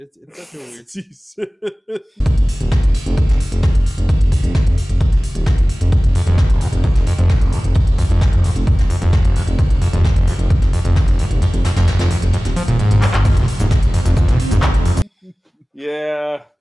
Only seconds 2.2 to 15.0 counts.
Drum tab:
CC |----------------|----------------|----------------|----------------|
RD |x-x-xxx-x-x-x-x-|xxx-x-x-x-xxx-xx|x-x-xxx-x-x-x-x-|xxx-x-x-x-xxx-xx|
HH |xxoxxxoxxxoxxxox|xxoxxxoxxxoxxxox|xxoxxxoxxxoxxxox|xxoxxxoxxxoxxxox|
SH |----------------|----------------|----------------|----------------|
CP |----------------|----------------|----------------|----------------|
SD |----o----o--o---|----o----o--o---|----o----o--o---|----o----o--o---|
BD |o---o---o---o---|o-o-o---o---o---|o---o---o---o---|o-o-o---o---o---|

CC |----------------|----------------|x---------------|
RD |x-x-xxx-x-x-x-x-|xxxxxxx-x-x-xx-x|x-x-xxx-x-x-x-x-|
HH |xxoxxxoxxxoxxxox|xxoxxxoxxxoxxxox|xxoxxxoxxxoxxxox|
SH |----------------|----------------|xx-xxx-xxx-xxx-x|
CP |----------------|--------------xx|------------x---|
SD |----o----o--o---|--oooo---o------|----o----o--o---|
BD |o---o---o---o---|----------------|o---o---o---o---|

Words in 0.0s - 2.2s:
It's it's such a weird season.